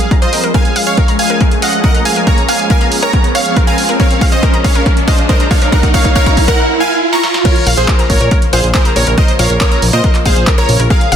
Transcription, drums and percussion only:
0.00 closed hi-hat medium
0.11 kick loud
0.11 closed hi-hat medium
0.22 closed hi-hat medium
0.33 open hi-hat loud
0.44 closed hi-hat medium
0.54 kick loud
0.54 closed hi-hat medium
0.65 closed hi-hat medium
0.76 open hi-hat loud
0.87 closed hi-hat medium
0.97 kick loud
0.97 closed hi-hat medium
1.08 closed hi-hat medium
1.19 open hi-hat loud
1.30 closed hi-hat medium
1.41 kick loud
1.41 closed hi-hat medium
1.51 closed hi-hat medium
1.62 open hi-hat loud
1.73 closed hi-hat medium
1.84 kick loud
1.84 closed hi-hat medium
1.95 closed hi-hat medium
2.05 open hi-hat loud
2.16 closed hi-hat medium
2.27 kick loud
2.27 closed hi-hat medium
2.38 closed hi-hat medium
2.48 open hi-hat loud
2.59 closed hi-hat medium
2.70 kick loud
2.70 closed hi-hat medium
2.81 closed hi-hat medium
2.92 open hi-hat loud
3.02 closed hi-hat medium
3.13 kick loud
3.13 closed hi-hat medium
3.24 closed hi-hat medium
3.35 open hi-hat loud
3.46 closed hi-hat medium
3.56 kick loud
3.56 closed hi-hat medium
3.67 closed hi-hat medium
3.78 open hi-hat loud
3.89 closed hi-hat medium
4.00 kick loud
4.00 closed hi-hat medium
4.11 closed hi-hat medium
4.21 kick loud
4.21 open hi-hat loud
4.32 closed hi-hat medium
4.43 kick loud
4.43 closed hi-hat medium
4.54 closed hi-hat medium
4.64 kick loud
4.64 open hi-hat loud
4.75 closed hi-hat medium
4.86 kick loud
4.86 closed hi-hat medium
4.97 closed hi-hat medium
5.08 kick loud
5.08 open hi-hat loud
5.18 closed hi-hat medium
5.29 kick loud
5.29 closed hi-hat medium
5.40 closed hi-hat medium
5.51 kick loud
5.51 open hi-hat loud
5.62 closed hi-hat medium
5.72 kick loud
5.72 closed hi-hat medium
5.83 kick loud
5.83 closed hi-hat medium
5.94 kick loud
5.94 open hi-hat loud
6.05 kick medium
6.05 closed hi-hat medium
6.16 kick loud
6.16 closed hi-hat medium
6.26 kick medium
6.26 closed hi-hat medium
6.37 kick loud
6.37 open hi-hat loud
6.48 kick medium
6.48 closed hi-hat medium
7.13 snare medium
7.23 snare medium
7.34 snare medium
7.45 kick loud
7.45 closed hi-hat medium
7.45 crash loud
7.56 closed hi-hat medium
7.67 open hi-hat loud
7.77 closed hi-hat medium
7.88 kick loud
7.88 clap loud
7.88 closed hi-hat medium
7.99 closed hi-hat medium
8.10 kick medium
8.10 open hi-hat loud
8.21 closed hi-hat medium
8.31 kick loud
8.31 closed hi-hat medium
8.42 closed hi-hat medium
8.53 open hi-hat loud
8.64 closed hi-hat medium
8.74 kick loud
8.74 clap loud
8.74 closed hi-hat medium
8.85 closed hi-hat medium
8.96 open hi-hat loud
9.07 closed hi-hat medium
9.18 kick loud
9.18 closed hi-hat medium
9.28 closed hi-hat medium
9.39 open hi-hat loud
9.50 closed hi-hat medium
9.61 kick loud
9.61 clap loud
9.61 closed hi-hat medium
9.72 closed hi-hat medium
9.82 open hi-hat loud
9.93 closed hi-hat medium
10.04 kick loud
10.04 closed hi-hat medium
10.15 clap soft
10.15 closed hi-hat medium
10.26 kick medium
10.26 open hi-hat loud
10.36 closed hi-hat medium
10.47 kick loud
10.47 clap loud
10.47 closed hi-hat medium
10.58 closed hi-hat medium
10.69 open hi-hat loud
10.80 closed hi-hat medium
10.90 kick loud
10.90 closed hi-hat medium
11.01 closed hi-hat medium
11.12 open hi-hat loud

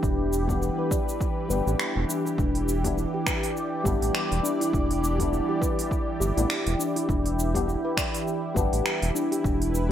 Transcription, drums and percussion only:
0.03 kick loud
0.03 cabasa soft
0.33 cabasa medium
0.49 kick medium
0.49 cabasa soft
0.62 cabasa soft
0.91 kick loud
0.91 cabasa medium
1.09 cabasa soft
1.21 kick loud
1.21 cabasa soft
1.51 cabasa medium
1.68 cabasa soft
1.79 finger snap medium
1.79 cabasa soft
2.10 cabasa medium
2.27 cabasa soft
2.38 kick loud
2.38 cabasa soft
2.55 open hi-hat soft
2.69 cabasa medium
2.85 kick medium
2.85 open hi-hat soft
2.85 cabasa soft
2.98 cabasa soft
3.27 finger snap medium
3.27 kick loud
3.27 cabasa medium
3.43 open hi-hat medium
3.43 cabasa soft
3.57 cabasa soft
3.85 kick loud
3.85 cabasa medium
4.02 open hi-hat soft
4.02 cabasa soft
4.15 finger snap medium
4.15 cabasa soft
4.32 open hi-hat soft
4.45 cabasa medium
4.61 open hi-hat soft
4.61 cabasa soft
4.73 kick loud
4.73 cabasa soft
4.91 open hi-hat soft
5.04 cabasa medium
5.20 kick medium
5.20 open hi-hat soft
5.20 cabasa soft
5.33 cabasa soft
5.62 kick loud
5.62 cabasa medium
5.79 open hi-hat medium
5.79 cabasa soft
5.91 kick medium
5.91 cabasa soft
6.22 cabasa medium
6.38 open hi-hat medium
6.38 cabasa soft
6.50 finger snap medium
6.50 cabasa soft
6.67 open hi-hat soft
6.80 cabasa medium
6.96 open hi-hat soft
6.96 cabasa soft
7.09 kick loud
7.09 cabasa soft
7.26 open hi-hat soft
7.39 cabasa medium
7.55 kick medium
7.55 open hi-hat medium
7.55 cabasa soft
7.69 cabasa soft
7.97 finger snap medium
7.97 kick medium
7.97 cabasa medium
8.14 open hi-hat medium
8.14 cabasa soft
8.28 cabasa soft
8.56 kick loud
8.56 cabasa medium
8.73 open hi-hat medium
8.73 cabasa soft
8.86 finger snap medium
8.86 cabasa soft
9.02 open hi-hat soft
9.16 cabasa medium
9.32 open hi-hat medium
9.32 cabasa soft
9.44 kick loud
9.44 cabasa soft
9.62 open hi-hat soft
9.75 cabasa medium

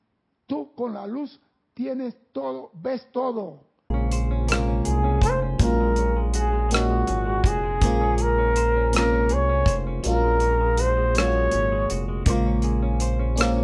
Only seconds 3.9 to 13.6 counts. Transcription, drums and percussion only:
4.11 closed hi-hat medium
4.48 cross-stick medium
4.48 closed hi-hat medium
4.85 closed hi-hat soft
5.22 kick medium
5.22 closed hi-hat soft
5.59 kick medium
5.59 closed hi-hat medium
5.96 closed hi-hat soft
6.34 closed hi-hat medium
6.71 cross-stick medium
6.71 closed hi-hat medium
7.07 closed hi-hat soft
7.44 kick medium
7.44 closed hi-hat soft
7.81 kick medium
7.81 closed hi-hat medium
8.18 closed hi-hat soft
8.56 closed hi-hat medium
8.93 cross-stick medium
8.93 closed hi-hat medium
9.29 closed hi-hat soft
9.66 kick medium
9.66 closed hi-hat soft
10.04 closed hi-hat medium
10.40 closed hi-hat soft
10.77 closed hi-hat medium
11.15 cross-stick medium
11.15 closed hi-hat medium
11.51 closed hi-hat soft
11.90 closed hi-hat soft
12.26 kick medium
12.26 closed hi-hat medium
12.62 closed hi-hat soft
13.00 closed hi-hat medium
13.37 cross-stick medium
13.37 closed hi-hat medium

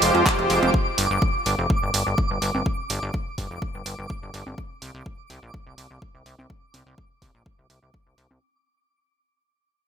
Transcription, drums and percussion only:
0.02 open hi-hat loud
0.15 closed hi-hat soft
0.26 kick loud
0.26 clap loud
0.26 closed hi-hat medium
0.26 high woodblock medium
0.39 closed hi-hat soft
0.50 open hi-hat medium
0.63 closed hi-hat soft
0.63 high conga medium
0.74 kick loud
0.98 open hi-hat loud
1.22 kick loud
1.46 open hi-hat medium
1.70 kick loud
1.94 open hi-hat loud
2.18 kick loud
2.42 open hi-hat medium
2.55 high conga medium
2.66 kick loud
2.90 open hi-hat loud
3.14 kick loud
3.38 kick medium
3.38 open hi-hat medium
3.62 kick loud
3.86 open hi-hat loud
4.10 kick loud
4.34 open hi-hat medium
4.47 high conga medium
4.58 kick loud
4.82 open hi-hat medium
5.06 kick loud
5.30 open hi-hat medium
5.54 kick loud
5.78 open hi-hat loud
6.02 kick loud
6.26 open hi-hat medium
6.39 high conga medium
6.50 kick loud
6.74 open hi-hat loud
6.74 high conga medium
6.98 kick loud
7.22 kick medium
7.22 open hi-hat medium
7.46 kick loud
7.70 open hi-hat medium
7.94 kick loud
8.18 open hi-hat medium
8.31 high conga medium

